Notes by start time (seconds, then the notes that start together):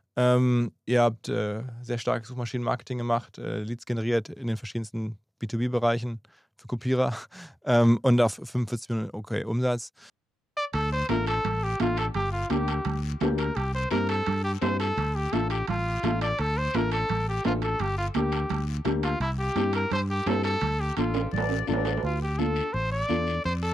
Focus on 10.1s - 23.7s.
10.57 D5
10.73 D2 A4, high conga, high timbale, long guiro
10.92 C5
11.09 A1 A3 D4 F4 A#4, high conga, high timbale, short guiro
11.26 A4, high timbale, short guiro
11.44 A1, high conga, low conga, high timbale, long guiro
11.63 G4
11.79 A1 A3 D4 F4, high conga, high timbale, short guiro
11.97 A4, high timbale, short guiro
12.14 G1 G4, high conga, low conga, high timbale, long guiro
12.32 F4
12.50 D2 A#3 D4 G4, high conga, high timbale, short guiro
12.68 high timbale, short guiro
12.85 D2, high conga, low conga, high timbale, long guiro
13.20 D2 A#3 D4 G4, high conga, low conga, high timbale, low timbale, short guiro
13.38 A#4, high timbale, short guiro
13.55 C2 G4, high conga, high timbale, long guiro
13.74 C5
13.91 G2 C4 E4 G4 A#4, high conga, high timbale, short guiro
14.09 A4, high timbale, short guiro
14.26 G2, high conga, low conga, high timbale, long guiro
14.44 G4
14.61 G2 C4 E4 G4 C5, high conga, high timbale, low timbale, short guiro
14.80 A4, high timbale, short guiro
14.97 D2, high conga, low conga, high timbale, long guiro
15.15 G4
15.32 A1 A3 D4 F4 A4, high conga, high timbale, short guiro
15.50 G4, high timbale, short guiro
15.67 A1 F4, high conga, low conga, high timbale, long guiro
16.03 A1 A3 D4 F4, high conga, low conga, high timbale, short guiro
16.21 D5, high timbale, short guiro
16.39 D2 A4, high conga, high timbale, long guiro
16.57 C5
16.74 A1 A3 D4 F4 A#4, high conga, high timbale, short guiro
16.91 A4, high timbale, short guiro
17.09 A1, high conga, low conga, high timbale, long guiro
17.29 G4
17.44 A1 A3 D4 F4, high conga, high timbale, low timbale, short guiro
17.62 A4, high timbale, short guiro
17.79 G1 G4, high conga, low conga, high timbale, long guiro
17.98 F4
18.14 D2 A#3 D4 G4, high conga, high timbale, short guiro
18.32 high timbale, short guiro
18.49 D2, high conga, low conga, high timbale, long guiro
18.85 D2 A#3 D4 G4, high conga, low conga, high timbale, short guiro
19.03 F4, high timbale, short guiro
19.20 C2 E4, high conga, high timbale, long guiro
19.39 G4
19.56 G2 C4 E4 G4, high conga, high timbale, short guiro
19.73 A#4, high timbale, short guiro
19.91 G2 C5, high conga, low conga, high timbale, long guiro
20.11 G4
20.26 G2 C4 E4 G4 A4, high conga, high timbale, low timbale, short guiro
20.43 A4, high timbale, short guiro
20.61 D2, high conga, low conga, high timbale, long guiro
20.80 G4
20.97 A1 D4 F4 A4, high conga, high timbale, short guiro
21.14 high timbale, short guiro
21.32 A1 D5, high conga, low conga, long guiro
21.38 low timbale
21.49 high timbale
21.67 A1 D4 F4 A4 D5, high conga, low conga, short guiro
21.73 low timbale
21.85 low timbale, short guiro
21.97 low timbale
22.02 D2 F4, high conga, long guiro
22.22 G4
22.38 D4 F4 A4, high conga, short guiro
22.56 short guiro
22.73 A1 C5, high conga, long guiro
22.92 D5
23.08 E2 D4 F4 A4, high conga, short guiro
23.27 short guiro
23.44 F2 C5, high conga, long guiro
23.62 A4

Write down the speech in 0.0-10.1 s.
Ähm, ihr habt äh, sehr starkes Suchmaschinenmarketing gemacht, äh, Leads generiert in den verschiedensten B2B-Bereichen für Kopierer ähm, und auf 45 Millionen okay Umsatz